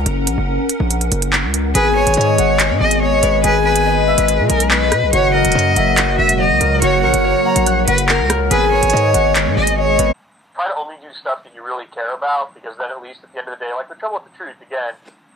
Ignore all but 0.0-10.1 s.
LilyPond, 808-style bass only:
\new Staff \with { instrumentName = "808-style bass" } { \clef bass \time 4/4 \key gis \minor \tempo 4 = 142 fis,,8 ais,,16 fis,,8 r8 ais,,8. fis,,8. cis,8. | gis,,8. gis,,16 gis,8 gis,,8. gis,16 gis,,4 gis,,8 | gis,,4.~ gis,,16 gis,,8 b,16 b,,4 b,16 b,,16 | fis,,8. e,,16 fis,8 fis,,4 e,,8. cis,16 cis,8 |
fis,,8 ais,,16 fis,,8 r8 ais,,8. fis,,8. cis,8. | gis,,8. gis,,16 gis,8 gis,,8. gis,16 gis,,4 gis,,8 | }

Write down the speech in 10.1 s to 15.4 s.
try to only do stuff that you really care about because then at least at the end of the day, like the trouble with the truth again,